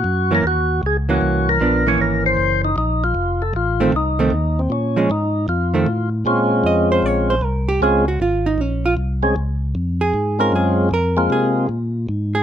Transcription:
X:1
M:4/4
L:1/8
Q:"Swing" 1/4=154
K:Bbm
V:1 name="Tonewheel organ"
G B G2 A G2 B- | B d B c2 E E F- | F =A F2 E3 C | D2 E2 F3 z |
[A,CDF]4- [A,CDF] z3 | [A,CDF] z6 [A,CDA] | z4 z [A,CDF]3 | z [A,B,CF]3 z4 |]
V:2 name="Hollow-body jazz guitar"
z [_F,B,D] z3 [F,B,D]3 | [F,_C=D] [_F,B,_D]4 z3 | z3 [E,=A,C] z [E,A,C] z2 | z [F,A,D] z3 [E,=A,C] z2 |
z2 e c d c B =G | A G F E D F z2 | z3 A2 B A2 | B2 A2 z3 A |]
V:3 name="Tonewheel organ" clef=bass
G,,2 E,,2 D,,2 C,,2 | B,,,2 A,,,2 G,,,2 B,,,2 | F,,,2 =A,,,2 C,,2 E,,2 | B,,2 A,,2 F,,2 =A,,2 |
B,,2 F,,2 B,,,2 C,,2 | D,,2 A,,,2 B,,,2 C,,2 | D,,2 F,,2 A,,2 G,,2 | F,,2 C,2 B,,2 A,,2 |]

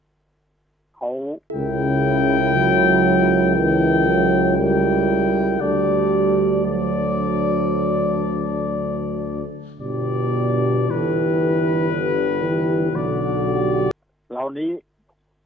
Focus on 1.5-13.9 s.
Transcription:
X:1
M:4/4
L:1/8
Q:1/4=58
K:G
V:1 name="Cornet"
g4 g2 g2 | d2 d4- d z | d2 B4 d2 |]
V:2 name="French horn section"
^A4 A2 A2 | A2 A4- A z | G2 A B B2 A G |]
V:3 name="Euphonium"
E4 E2 E2 | D2 D4- D z | D2 G2 G2 F2 |]
V:4 name="Trombone" clef=bass
^C,2 F,2 E, F, G,2 | G,2 F,4- F, z | B,,2 E,2 D, E, D,2 |]
V:5 name="Tuba" clef=bass
^C,,8 | D,,6- D,, z | G,,,6 B,,,2 |]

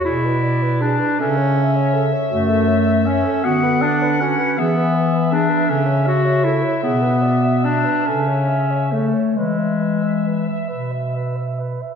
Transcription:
X:1
M:6/8
L:1/16
Q:3/8=53
K:A
V:1 name="Soprano saxophone"
d6 e6- | [K:Emix] e6 f6 | e12- | e8- e2 z2 |
e8- e2 z2 |]
V:2 name="Alto saxophone"
G B d B G B A c e c A c | [K:Emix] F A c e c A F B d B F B | G B e B G B A c e c A c | G B d e d B A c e c A c |
B e B e B e B e B e B e |]
V:3 name="Clarinet"
E4 D2 C4 z2 | [K:Emix] A,4 C2 B,2 D2 C2 | B,4 D2 C2 F2 E2 | B,4 D2 C4 A,2 |
G,6 z6 |]
V:4 name="Bass clarinet" clef=bass
B,,6 C,6 | [K:Emix] F,,6 D,6 | E,6 C,6 | B,,6 C,6 |
E,6 B,,6 |]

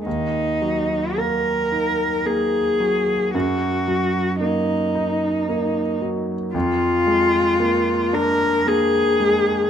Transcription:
X:1
M:3/4
L:1/8
Q:1/4=56
K:Ebm
V:1 name="Cello"
E2 B2 A2 | G2 E3 z | F3 B A2 |]
V:2 name="Grand piano"
E,, G, B, E B, G, | G,, G, B, E B, G, | F,, A, B, =D B, A, |]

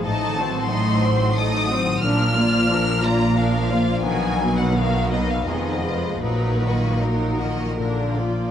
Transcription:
X:1
M:3/4
L:1/16
Q:1/4=86
K:Bbphr
V:1 name="Violin section"
=a4 =c'4 e'4 | f'6 b2 f4 | a3 ^f =f2 ^d f e4 | c4 B6 z2 |]
V:2 name="Violin section"
[=Ae]2 [^F=c]2 [Ae]2 [Fc]2 [Ae]2 [Fc]2 | [=DB]2 [F=d]2 [DB]2 [Fd]2 [DB]2 [Fd]2 | [^F^A]2 [^D=B]2 [FA]2 [DB]2 [E_A]2 [=Fc]2 | [EB]2 [Ge]2 [EB]2 [Ge]2 [=DB]2 [F=d]2 |]
V:3 name="Harp"
(3=A,,2 E,2 ^F,2 (3E2 =c2 ^F2 (3E2 F,2 E,2 | (3B,,2 B,2 F,2 (3=D2 B2 F2 (3D2 F,2 B,2 | (3=B,,2 ^F,2 =B,2 (3^D2 ^A2 =B2 (3=F,,2 C2 [F_A]2 | (3B,,2 G,2 B,2 (3E2 G2 B2 (3B,,2 B,2 [=DF]2 |]
V:4 name="Viola section"
[=A,E]2 =C2 [A,E]2 C2 [A,E]2 C2 | [F,=D]2 [B,F]2 [F,D]2 [B,F]2 [F,D]2 [B,F]2 | [^D,=B,]2 [^F,^A,]2 [D,B,]2 [F,A,]2 [E,C]2 [=F,_A,]2 | [G,E]2 [E,B,]2 [G,E]2 [E,B,]2 [=D,=D]2 [F,B,]2 |]
V:5 name="Cello section" clef=bass
=A,,12 | B,,12 | =B,,8 F,,4 | B,,8- B,,3 z |]
V:6 name="Double bass section" clef=bass
=A,,,12 | B,,,12 | =B,,,8 F,,,4 | B,,,8- B,,,3 z |]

